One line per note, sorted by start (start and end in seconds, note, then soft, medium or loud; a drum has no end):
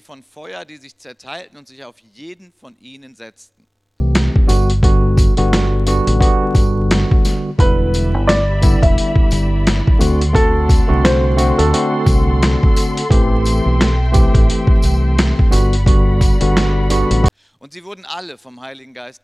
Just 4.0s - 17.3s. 4.00 4.28 C2 medium
4.00 4.48 E3 medium
4.00 4.48 A3 medium
4.00 4.48 C4 medium
4.00 4.48 G4 loud
4.15 snare loud
4.15 snare medium
4.15 closed hi-hat medium
4.36 kick loud
4.47 5.27 G1 loud
4.47 4.70 D3 medium
4.47 4.70 G3 medium
4.47 4.70 B3 medium
4.47 4.71 F#4 loud
4.47 closed hi-hat medium
4.47 tambourine medium
4.70 closed hi-hat medium
4.83 5.32 D3 loud
4.83 5.33 G3 medium
4.83 5.33 B3 loud
4.83 5.33 F#4 loud
4.83 kick loud
4.83 closed hi-hat medium
5.17 kick medium
5.17 closed hi-hat medium
5.17 tambourine medium
5.37 5.99 G1 medium
5.37 5.83 D3 loud
5.37 5.83 G3 medium
5.37 5.83 B3 medium
5.37 5.84 F#4 loud
5.37 closed hi-hat medium
5.53 snare loud
5.53 closed hi-hat medium
5.86 6.18 D3 loud
5.86 6.19 G3 medium
5.86 6.19 B3 medium
5.86 6.19 F#4 loud
5.86 closed hi-hat medium
5.86 tambourine medium
6.07 6.20 A1 loud
6.07 closed hi-hat medium
6.19 7.49 D3 medium
6.19 7.49 G3 medium
6.19 7.49 B3 medium
6.19 7.49 F#4 loud
6.19 kick loud
6.19 closed hi-hat loud
6.55 7.03 G1 loud
6.55 kick loud
6.55 closed hi-hat medium
6.55 tambourine soft
6.91 snare loud
6.91 snare medium
6.91 closed hi-hat medium
7.11 kick loud
7.25 snare soft
7.25 closed hi-hat medium
7.25 tambourine medium
7.58 8.14 E1 loud
7.58 8.39 D3 loud
7.58 8.40 G3 medium
7.58 8.40 B3 medium
7.58 8.40 E4 loud
7.58 9.98 G4 medium
7.58 8.24 B4 loud
7.58 13.07 D5 medium
7.58 9.98 E5 medium
7.58 9.98 B5 medium
7.58 kick loud
7.58 closed hi-hat medium
7.94 closed hi-hat medium
7.94 tambourine medium
8.14 8.75 G1 medium
8.27 8.79 D5 medium
8.27 snare loud
8.27 closed hi-hat medium
8.62 9.98 D3 loud
8.62 10.00 G3 medium
8.62 10.00 B3 medium
8.62 10.01 E4 loud
8.62 kick loud
8.62 closed hi-hat medium
8.62 tambourine medium
8.82 8.96 E1 medium
8.82 9.13 E5 medium
8.82 kick loud
8.82 closed hi-hat medium
8.98 closed hi-hat loud
9.16 kick loud
9.31 9.80 G1 medium
9.31 closed hi-hat medium
9.31 tambourine medium
9.67 snare loud
9.67 snare medium
9.67 closed hi-hat medium
9.87 kick loud
9.99 10.79 D2 loud
9.99 10.22 D3 medium
9.99 10.22 A3 medium
9.99 10.22 C4 medium
9.99 10.22 F#4 loud
9.99 15.48 A4 medium
9.99 13.08 F#5 medium
9.99 15.48 C6 loud
9.99 closed hi-hat medium
9.99 tambourine medium
10.21 closed hi-hat medium
10.33 10.83 D3 medium
10.33 10.83 A3 medium
10.33 10.84 C4 medium
10.33 10.84 F#4 loud
10.33 11.00 A4 loud
10.33 kick loud
10.33 closed hi-hat medium
10.69 kick loud
10.69 closed hi-hat medium
10.69 tambourine medium
10.87 11.50 C2 loud
10.87 11.34 D3 loud
10.87 11.34 A3 medium
10.87 11.34 C4 medium
10.87 11.35 F#4 loud
11.04 11.55 C5 medium
11.04 snare loud
11.04 snare medium
11.04 closed hi-hat medium
11.36 11.69 D3 loud
11.36 11.70 A3 medium
11.36 11.70 C4 medium
11.36 11.70 F#4 loud
11.36 closed hi-hat medium
11.36 tambourine medium
11.58 11.72 D2 medium
11.58 13.07 A4 medium
11.58 closed hi-hat medium
11.72 13.01 D3 medium
11.72 13.01 A3 medium
11.72 13.02 C4 medium
11.72 13.02 F#4 loud
11.72 closed hi-hat loud
12.06 12.55 C2 medium
12.06 kick loud
12.06 closed hi-hat medium
12.06 tambourine medium
12.43 snare loud
12.43 snare medium
12.43 closed hi-hat medium
12.63 kick medium
12.76 closed hi-hat medium
12.76 tambourine medium
12.97 closed hi-hat medium
13.10 13.59 A1 loud
13.10 13.91 E3 loud
13.10 13.91 A3 medium
13.10 13.92 C4 medium
13.10 13.92 G4 loud
13.10 15.50 E5 medium
13.10 15.50 G5 medium
13.10 kick loud
13.10 closed hi-hat medium
13.45 closed hi-hat medium
13.45 tambourine medium
13.66 14.26 B1 loud
13.81 snare loud
13.81 closed hi-hat medium
14.12 15.51 E3 medium
14.12 15.51 A3 medium
14.12 15.52 C4 medium
14.12 15.52 G4 loud
14.12 kick loud
14.12 closed hi-hat medium
14.12 tambourine medium
14.35 14.48 A1 medium
14.35 kick loud
14.35 closed hi-hat medium
14.50 closed hi-hat loud
14.67 kick loud
14.82 15.31 C2 medium
14.82 closed hi-hat medium
14.82 tambourine medium
15.18 snare loud
15.18 snare medium
15.18 closed hi-hat medium
15.39 kick medium
15.50 16.31 G1 loud
15.50 15.73 D3 medium
15.50 15.73 G3 medium
15.50 17.28 G3 medium
15.50 15.74 B3 medium
15.50 15.74 F#4 loud
15.50 17.28 D5 medium
15.50 17.28 F#5 medium
15.50 17.28 B5 medium
15.50 closed hi-hat medium
15.50 tambourine medium
15.73 closed hi-hat medium
15.86 16.36 D3 loud
15.86 16.36 G3 medium
15.86 16.36 B3 medium
15.86 16.37 F#4 loud
15.86 kick loud
15.86 closed hi-hat medium
16.21 kick loud
16.21 closed hi-hat medium
16.21 tambourine medium
16.40 17.02 G1 medium
16.40 16.86 D3 medium
16.40 16.87 G3 medium
16.40 16.87 B3 medium
16.40 16.87 F#4 loud
16.40 closed hi-hat medium
16.57 snare loud
16.57 closed hi-hat medium
16.90 17.21 D3 loud
16.90 17.22 G3 medium
16.90 17.22 B3 medium
16.90 17.23 F#4 loud
16.90 closed hi-hat medium
16.90 tambourine medium
17.11 17.23 A1 loud
17.11 closed hi-hat medium
17.23 17.28 D3 medium
17.23 17.28 G3 medium
17.23 17.28 B3 medium
17.23 17.28 F#4 loud
17.23 kick loud